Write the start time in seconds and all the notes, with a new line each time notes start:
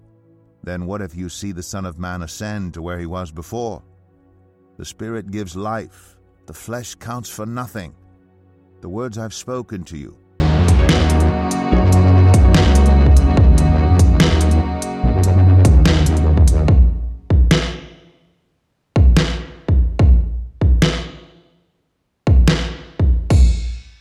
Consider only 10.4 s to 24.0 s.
Already playing: D#2 C#3 F#3 A#3 D#4 F#4, downlifter
10.58 F2
10.68 kick, closed hi-hat
10.79 D#2 F#3 D#4 C#5
10.89 snare
10.99 D#2
11.10 closed hi-hat
11.20 closed hi-hat
11.51 closed hi-hat
11.72 A#1 F#3 D#4 C#5
11.82 F#2
11.92 closed hi-hat
12.03 F#2
12.34 F#2, kick, closed hi-hat
12.44 F#3 D#4 C#5
12.54 snare
12.65 C#2
12.75 closed hi-hat
12.86 closed hi-hat
13.06 kick
13.17 closed hi-hat
13.27 D#2
13.37 D#2, kick
13.58 closed hi-hat
13.68 D#2
13.89 F2
13.99 kick, closed hi-hat
14.10 D#2
14.20 snare
14.30 D#2
14.41 closed hi-hat
14.51 closed hi-hat
14.82 closed hi-hat
15.03 A#1
15.13 F#2
15.23 closed hi-hat
15.34 F#2
15.65 D#2, kick, closed hi-hat
15.86 snare
16.06 D#2, closed hi-hat
16.17 closed hi-hat
16.37 kick
16.48 D#2, closed hi-hat
16.68 kick
17.30 kick
17.51 snare
18.96 kick
19.17 snare
19.68 kick
19.99 kick
20.61 kick
20.82 snare
22.27 kick
22.48 snare
22.99 kick
23.30 kick, crash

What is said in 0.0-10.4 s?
Then what if you see the Son of Man ascend to where he was before? The Spirit gives life, the flesh counts for nothing. The words I've spoken to you,